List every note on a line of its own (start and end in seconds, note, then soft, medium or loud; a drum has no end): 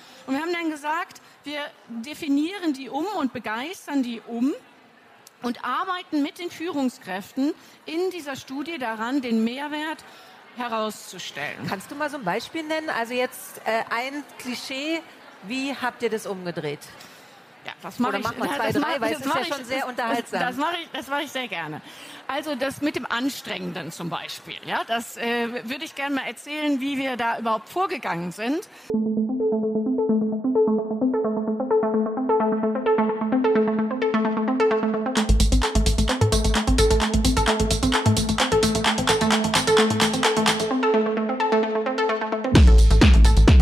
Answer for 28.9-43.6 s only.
28.94 28.97 A3 loud
29.06 29.11 A3 medium
29.17 29.20 A3 medium
29.29 29.32 C4 medium
29.40 29.46 A4 loud
29.52 29.55 A3 loud
29.63 29.69 A3 medium
29.75 29.78 A3 medium
29.86 29.89 C4 medium
29.98 30.03 A4 loud
30.09 30.12 A3 loud
30.21 30.26 A3 medium
30.32 30.36 A3 medium
30.44 30.47 C4 medium
30.55 30.61 A4 loud
30.67 30.70 A3 loud
30.78 30.84 A3 medium
30.90 30.94 A3 medium
31.01 31.05 C4 medium
31.14 31.19 A4 loud
31.24 31.28 A3 loud
31.37 31.42 A3 medium
31.48 31.51 A3 medium
31.60 31.63 C4 medium
31.71 31.76 A4 loud
31.83 31.86 A3 loud
31.94 31.99 A3 medium
32.06 32.09 A3 medium
32.17 32.20 C4 medium
32.29 32.34 A4 loud
32.40 32.43 A3 loud
32.52 32.57 A3 medium
32.63 32.66 A3 medium
32.75 32.78 C4 medium
32.86 32.92 A4 loud
32.98 33.01 A3 loud
33.09 33.15 A3 medium
33.21 33.24 A3 medium
33.32 33.36 C4 medium
33.44 33.49 A4 loud
33.55 33.59 A3 loud
33.67 33.73 A3 medium
33.78 33.82 A3 medium
33.91 33.94 C4 medium
34.02 34.07 A4 medium
34.14 34.17 A3 loud
34.25 34.30 A3 medium
34.37 34.40 A3 medium
34.48 34.51 C4 medium
34.60 34.65 A4 loud
34.71 34.74 A3 medium
34.83 34.88 A3 medium
34.94 34.97 A3 medium
35.06 35.09 C4 medium
35.17 35.20 A3 loud
35.17 clap soft
35.17 closed hi-hat medium
35.17 tambourine soft
35.29 35.38 A1 medium
35.29 35.34 A3 medium
35.29 closed hi-hat medium
35.40 35.50 A1 medium
35.40 35.43 A3 medium
35.40 open hi-hat loud
35.40 tambourine medium
35.52 35.61 A1 medium
35.52 35.55 C4 medium
35.52 closed hi-hat medium
35.52 tambourine soft
35.63 35.69 A4 loud
35.63 clap medium
35.63 closed hi-hat medium
35.63 tambourine soft
35.75 35.84 A1 medium
35.75 35.78 A3 loud
35.75 closed hi-hat medium
35.86 35.96 A1 loud
35.86 35.92 A3 medium
35.86 open hi-hat medium
35.86 tambourine medium
35.98 36.07 A1 loud
35.98 36.01 A3 medium
35.98 closed hi-hat medium
35.98 tambourine soft
36.09 36.12 C4 medium
36.09 clap soft
36.09 closed hi-hat medium
36.09 tambourine soft
36.21 36.31 A2 medium
36.21 36.26 A4 medium
36.21 closed hi-hat medium
36.32 36.43 A1 medium
36.32 36.36 A3 loud
36.32 open hi-hat loud
36.32 tambourine medium
36.44 36.54 A1 medium
36.44 36.49 A3 medium
36.44 closed hi-hat medium
36.44 tambourine soft
36.55 36.59 A3 medium
36.55 clap medium
36.55 closed hi-hat medium
36.55 tambourine soft
36.67 36.77 A1 medium
36.67 36.70 C4 medium
36.67 closed hi-hat medium
36.78 36.89 A1 loud
36.78 36.84 A4 loud
36.78 open hi-hat medium
36.78 tambourine medium
36.90 37.00 A#1 medium
36.90 36.94 A3 medium
36.90 closed hi-hat medium
36.90 tambourine soft
37.01 37.07 A3 medium
37.01 clap medium
37.01 closed hi-hat medium
37.01 tambourine soft
37.14 37.23 A1 medium
37.14 37.17 A3 medium
37.14 closed hi-hat medium
37.24 37.35 A1 loud
37.24 37.28 C4 medium
37.24 open hi-hat loud
37.24 tambourine medium
37.37 37.46 A1 medium
37.37 37.42 A4 loud
37.37 closed hi-hat medium
37.37 tambourine soft
37.48 37.51 A3 loud
37.48 clap medium
37.48 closed hi-hat medium
37.48 tambourine soft
37.60 37.69 A1 medium
37.60 37.65 A3 medium
37.60 closed hi-hat medium
37.71 37.81 A1 loud
37.71 37.74 A3 medium
37.71 open hi-hat medium
37.71 tambourine medium
37.83 37.92 A1 medium
37.83 37.86 C4 medium
37.83 closed hi-hat medium
37.83 tambourine soft
37.94 37.99 A4 loud
37.94 clap medium
37.94 closed hi-hat medium
37.94 tambourine soft
38.06 38.15 A2 medium
38.06 38.09 A3 loud
38.06 closed hi-hat medium
38.17 38.27 A1 medium
38.17 38.22 A3 medium
38.17 open hi-hat loud
38.17 tambourine medium
38.29 38.38 A1 medium
38.29 38.32 A3 medium
38.29 closed hi-hat medium
38.29 tambourine soft
38.40 38.43 C4 medium
38.40 clap medium
38.40 closed hi-hat medium
38.40 tambourine soft
38.52 38.61 A1 medium
38.52 38.57 A4 loud
38.52 closed hi-hat medium
38.63 38.73 A1 loud
38.63 38.66 A3 loud
38.63 open hi-hat medium
38.63 tambourine medium
38.75 38.84 A#1 medium
38.75 38.80 A3 medium
38.75 closed hi-hat medium
38.75 tambourine soft
38.86 38.89 A3 medium
38.86 clap medium
38.86 closed hi-hat medium
38.86 tambourine soft
38.98 39.07 A1 medium
38.98 39.01 C4 medium
38.98 closed hi-hat medium
39.09 39.19 A1 loud
39.09 39.15 A4 loud
39.09 clap medium
39.09 open hi-hat loud
39.09 tambourine medium
39.21 39.30 A1 medium
39.21 39.24 A3 loud
39.21 closed hi-hat medium
39.21 tambourine soft
39.32 39.38 A3 medium
39.32 clap medium
39.32 closed hi-hat medium
39.32 tambourine soft
39.44 39.54 A1 medium
39.44 39.47 A3 medium
39.44 closed hi-hat medium
39.55 39.65 A1 loud
39.55 39.59 C4 medium
39.55 clap medium
39.55 open hi-hat loud
39.55 tambourine medium
39.67 39.77 A1 medium
39.67 39.72 A4 loud
39.67 closed hi-hat medium
39.67 tambourine soft
39.78 39.82 A3 loud
39.78 clap medium
39.78 closed hi-hat medium
39.78 tambourine soft
39.90 40.00 A2 medium
39.90 39.96 A3 medium
39.90 closed hi-hat medium
40.01 40.12 A1 loud
40.01 40.05 A3 medium
40.01 clap medium
40.01 open hi-hat loud
40.01 tambourine medium
40.13 40.23 A1 medium
40.13 40.17 C4 medium
40.13 closed hi-hat medium
40.13 tambourine soft
40.24 40.30 A4 loud
40.24 clap medium
40.24 closed hi-hat medium
40.24 tambourine soft
40.36 40.46 A1 medium
40.36 40.40 A3 loud
40.36 closed hi-hat medium
40.47 40.58 A1 loud
40.47 40.53 A3 medium
40.47 clap medium
40.47 open hi-hat loud
40.47 tambourine medium
40.60 40.69 A#1 medium
40.60 40.63 A3 medium
40.60 closed hi-hat medium
40.60 tambourine soft
40.71 40.74 C4 medium
40.83 40.88 A4 loud
40.94 40.97 A3 loud
41.06 41.11 A3 medium
41.17 41.20 A3 medium
41.29 41.32 C4 medium
41.40 41.46 A4 medium
41.52 41.55 A3 loud
41.63 41.69 A3 medium
41.75 41.78 A3 medium
41.86 41.89 C4 medium
41.98 42.03 A4 medium
42.09 42.12 A3 loud
42.21 42.26 A3 medium
42.32 42.36 A3 medium
42.32 high tom medium
42.44 42.47 C4 medium
42.44 mid tom medium
42.55 42.59 A3 medium
42.55 kick loud
42.55 snare loud
42.55 closed hi-hat medium
42.55 tambourine soft
42.55 crash loud
42.67 42.77 A1 medium
42.67 42.72 A4 loud
42.67 closed hi-hat medium
42.78 42.89 A1 medium
42.78 open hi-hat loud
42.78 tambourine medium
42.90 43.00 A1 loud
42.90 42.96 A3 medium
42.90 closed hi-hat medium
42.90 tambourine soft
43.01 43.10 A#3 medium
43.01 kick loud
43.01 snare loud
43.01 closed hi-hat medium
43.01 tambourine soft
43.14 43.23 A1 medium
43.14 43.17 A3 medium
43.14 closed hi-hat medium
43.25 43.35 A1 loud
43.25 43.30 A4 loud
43.25 open hi-hat medium
43.25 tambourine medium
43.37 43.46 A1 loud
43.37 closed hi-hat medium
43.37 tambourine soft
43.48 43.53 A3 medium
43.48 kick loud
43.48 snare loud
43.48 closed hi-hat medium
43.48 tambourine soft